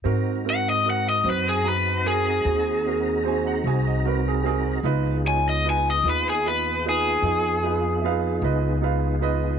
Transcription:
<<
  \new Staff \with { instrumentName = "Upright piano" } { \time 12/8 \key aes \mixolydian \tempo 4. = 50 r1 aes''16 ges''16 aes''16 ees''16 ces''16 aes'16 <g' aes'>8 | r1 <fes'' f''>8 ees''8 f''8 ees''8 | }
  \new Staff \with { instrumentName = "Overdriven electric guitar" } { \time 12/8 \key aes \mixolydian r8 ges''16 ees''16 ges''16 ees''16 ces''16 aes'16 ces''8 aes'2 r4. | r8 aes''16 ees''16 aes''16 ees''16 ces''16 aes'16 ces''8 aes'2 r4. | }
  \new Staff \with { instrumentName = "Grand piano" } { \time 12/8 \key aes \mixolydian <c' ges' bes'>8 <c' ges' bes'>8 <c' ges' bes'>8 <c' ges' c''>8 <c' ges' bes''>8 <c' ges' bes'>8 <c' ges' aes'>8 <c' ges' bes'>8 <c' ges' c''>8 <c' ges' aes'>8 <c' ges' bes'>8 <c' ges' bes'>8 | <ees' f' ces''>8 <ees' f' des''>8 <ees' f' ces''>8 <ees' f' ces''>8 <ees' f' ces''>8 <ees' f' ces''>8 <ees' f' aes'>8 <ees' f' ces''>8 <ees' f' ces''>8 <ees' f' ces''>8 <ees' f' ces''>8 <ees' f' ces''>8 | }
  \new Staff \with { instrumentName = "Tonewheel organ" } { \time 12/8 \key aes \mixolydian <c' ees' ges' bes''>1. | <ces' f' aes'>1. | }
  \new Staff \with { instrumentName = "Upright bass" } { \clef bass \time 12/8 \key aes \mixolydian aes,4. ges,4. ees,4. c,4. | des,4. ees,4. f,4. des,4. | }
>>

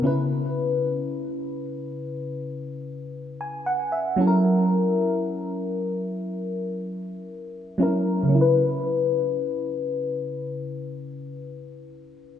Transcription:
\new Staff \with { instrumentName = "FM electric piano" } { \time 4/4 \key cis \dorian \tempo 4 = 58 << { r2. r16 gis''16 fis''16 e''16~ | e''16 r2. r8. | r1 | } \\ { <cis cis' e' b'>4. r2 r8 | <fis cis' e' a' ais'>4. r2 <fis cis' e' ais'>8 | <cis cis' e' b'>1 | } >> }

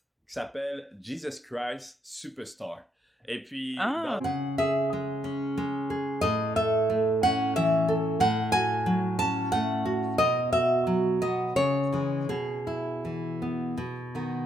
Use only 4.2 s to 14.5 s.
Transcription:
\new Staff \with { instrumentName = "Nylon-string guitar" } { \time 3/4 \key cis \minor \tempo 4 = 90 << { fis''8 e''4 r4. | \key e \major dis''8 e''4 fis''8 e''4 | fis''8 gis''4 a''8 fis''4 | dis''8 e''4 dis''8 cis''4 |
gis'2~ gis'8 r8 | } \\ { cis8 gis'8 gis8 cis'8 gis8 gis'8 | a,8 a'8 a8 cis'8 e8 a'8 | a,8 fis'8 fis8 cis'8 a8 fis'8 | b,8 fis'8 fis8 b8 cis8 <e gis>8 |
b,8 e'8 e8 b8 b,8 <dis b>8 | } >> }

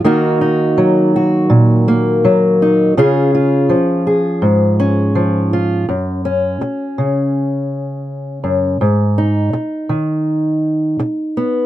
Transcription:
\new Staff \with { instrumentName = "Steel-string acoustic guitar" } { \time 4/4 \key fis \major \tempo 4 = 82 << { <ais dis' fis'>8 dis'4 fis'4 ais4 dis'8 | <cis' eis' gis'>8 eis'4 gis'4 cis'4 eis'8 | r8 cis'2.~ cis'8 | r8 dis'2. b8 | } \\ { dis4 fis4 ais,4 fis4 | cis4 eis4 gis,4 eis4 | fis,4 r8 cis2 fis,8 | gis,4 r8 dis4. r4 | } >> }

